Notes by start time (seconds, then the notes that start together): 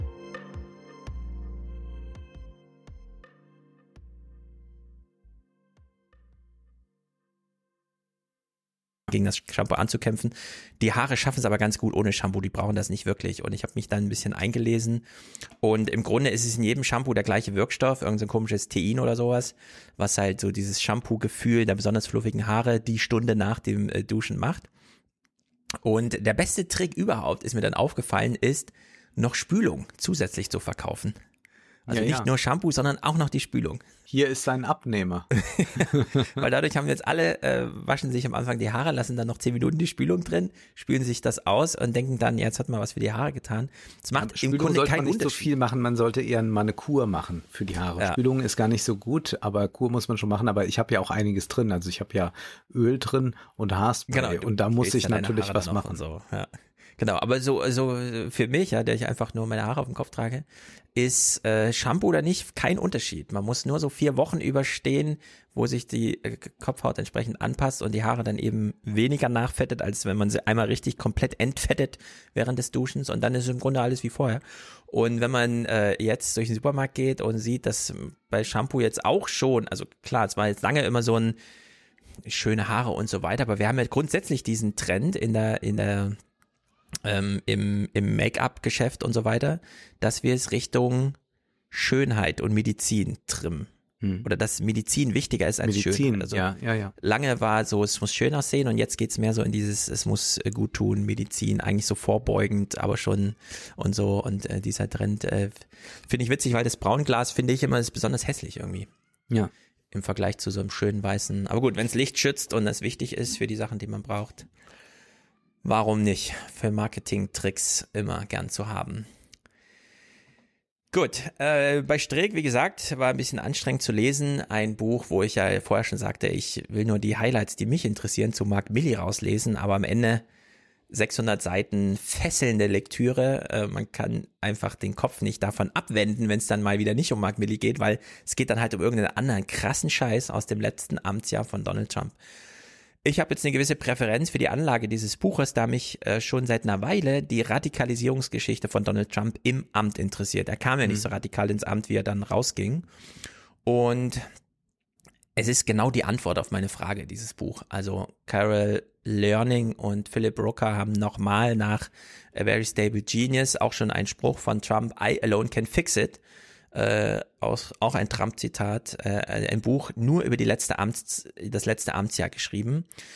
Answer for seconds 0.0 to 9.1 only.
Already playing: D3 G3 C4 F4 A#4 C5
0.34 cross-stick
0.54 kick
1.07 A#1, kick
2.15 kick
2.35 G#1, kick
2.87 F1, kick
3.24 cross-stick
3.96 A#1, kick
5.23 G#1
5.77 kick
6.12 A#1, cross-stick
6.33 kick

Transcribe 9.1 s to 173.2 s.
gegen das Shampoo anzukämpfen. Die Haare schaffen es aber ganz gut ohne Shampoo, die brauchen das nicht wirklich. Und ich habe mich dann ein bisschen eingelesen und im Grunde ist es in jedem Shampoo der gleiche Wirkstoff, irgendein so komisches Tein oder sowas, was halt so dieses Shampoo-Gefühl der besonders fluffigen Haare die Stunde nach dem äh, Duschen macht. Und der beste Trick überhaupt, ist mir dann aufgefallen, ist, noch Spülung zusätzlich zu verkaufen. Also ja, nicht ja. nur Shampoo, sondern auch noch die Spülung. Hier ist sein Abnehmer. Weil dadurch haben jetzt alle, äh, waschen sich am Anfang die Haare, lassen dann noch zehn Minuten die Spülung drin, spülen sich das aus und denken dann, jetzt hat man was für die Haare getan. Das macht ja, im Grunde keinen man nicht so viel machen, man sollte eher mal eine Kur machen für die Haare. Ja. Spülung ist gar nicht so gut, aber Kur muss man schon machen. Aber ich habe ja auch einiges drin. Also ich habe ja Öl drin und Haarspray genau, und da muss ich natürlich was machen. So. Ja. Genau, aber so, so für mich, ja, der ich einfach nur meine Haare auf dem Kopf trage, ist äh, Shampoo oder nicht kein Unterschied. Man muss nur so vier Wochen überstehen, wo sich die äh, Kopfhaut entsprechend anpasst und die Haare dann eben weniger nachfettet, als wenn man sie einmal richtig komplett entfettet während des Duschens und dann ist im Grunde alles wie vorher. Und wenn man äh, jetzt durch den Supermarkt geht und sieht, dass bei Shampoo jetzt auch schon, also klar, es war jetzt lange immer so ein schöne Haare und so weiter, aber wir haben ja grundsätzlich diesen Trend in der in der ähm, im, im Make-up-Geschäft und so weiter, dass wir es Richtung Schönheit und Medizin trimmen. Hm. Oder dass Medizin wichtiger ist als Medizin, Schönheit. Also ja, ja, ja. Lange war so, es muss schön aussehen und jetzt geht's mehr so in dieses, es muss äh, gut tun, Medizin, eigentlich so vorbeugend, aber schon und so. Und äh, dieser Trend äh, finde ich witzig, weil das Braunglas finde ich immer ist besonders hässlich irgendwie. Ja. Im Vergleich zu so einem schönen weißen. Aber gut, wenn es Licht schützt und das wichtig ist für die Sachen, die man braucht, Warum nicht? Für Marketing-Tricks immer gern zu haben. Gut, äh, bei Streeck, wie gesagt, war ein bisschen anstrengend zu lesen. Ein Buch, wo ich ja vorher schon sagte, ich will nur die Highlights, die mich interessieren, zu Mark Milli rauslesen, aber am Ende 600 Seiten fesselnde Lektüre. Äh, man kann einfach den Kopf nicht davon abwenden, wenn es dann mal wieder nicht um Mark Milli geht, weil es geht dann halt um irgendeinen anderen krassen Scheiß aus dem letzten Amtsjahr von Donald Trump. Ich habe jetzt eine gewisse Präferenz für die Anlage dieses Buches, da mich äh, schon seit einer Weile die Radikalisierungsgeschichte von Donald Trump im Amt interessiert. Er kam ja nicht mhm. so radikal ins Amt, wie er dann rausging. Und es ist genau die Antwort auf meine Frage, dieses Buch. Also Carol Learning und Philip Rooker haben nochmal nach A Very Stable Genius auch schon einen Spruch von Trump, I alone can fix it, äh, aus, auch ein Trump-Zitat, äh, ein Buch nur über die letzte Amts, das letzte Amtsjahr geschrieben.